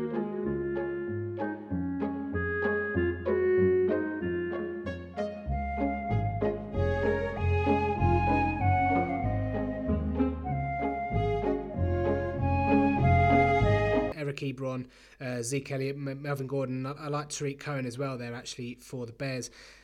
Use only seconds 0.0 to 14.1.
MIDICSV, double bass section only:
0, 0, Header, 1, 2, 480
1, 0, Start_track
1, 0, Key_signature, -5, "major"
1, 0, Tempo, 627615
1, 350, Time_signature, 2, 2, 24, 8
1, 10800, End_track
2, 0, Start_track
2, 0, Title_t, "Double bass section"
2, 0, Program_c, 0, 48
2, 4195, Note_on_c, 0, 37, 54
2, 4575, Note_off_c, 0, 37, 0
2, 4672, Note_on_c, 0, 32, 56
2, 5051, Note_off_c, 0, 32, 0
2, 5150, Note_on_c, 0, 29, 62
2, 5532, Note_off_c, 0, 29, 0
2, 5638, Note_on_c, 0, 29, 58
2, 6012, Note_off_c, 0, 29, 0
2, 6108, Note_on_c, 0, 29, 65
2, 6484, Note_off_c, 0, 29, 0
2, 6582, Note_on_c, 0, 30, 59
2, 6963, Note_off_c, 0, 30, 0
2, 7064, Note_on_c, 0, 32, 48
2, 7447, Note_off_c, 0, 32, 0
2, 7545, Note_on_c, 0, 39, 51
2, 7930, Note_off_c, 0, 39, 0
2, 8036, Note_on_c, 0, 37, 51
2, 8414, Note_off_c, 0, 37, 0
2, 8509, Note_on_c, 0, 32, 58
2, 8888, Note_off_c, 0, 32, 0
2, 8988, Note_on_c, 0, 29, 61
2, 9370, Note_off_c, 0, 29, 0
2, 9472, Note_on_c, 0, 29, 60
2, 9848, Note_off_c, 0, 29, 0
2, 9945, Note_on_c, 0, 29, 72
2, 10322, Note_off_c, 0, 29, 0
2, 10423, Note_on_c, 0, 32, 69
2, 10800, Note_off_c, 0, 32, 0
2, 10800, End_track
0, 0, End_of_file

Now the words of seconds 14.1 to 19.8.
Eric Ebron, uh, Zeke Elliott, M- Melvin Gordon. I, I like Tarik Cohen as well. There actually for the Bears.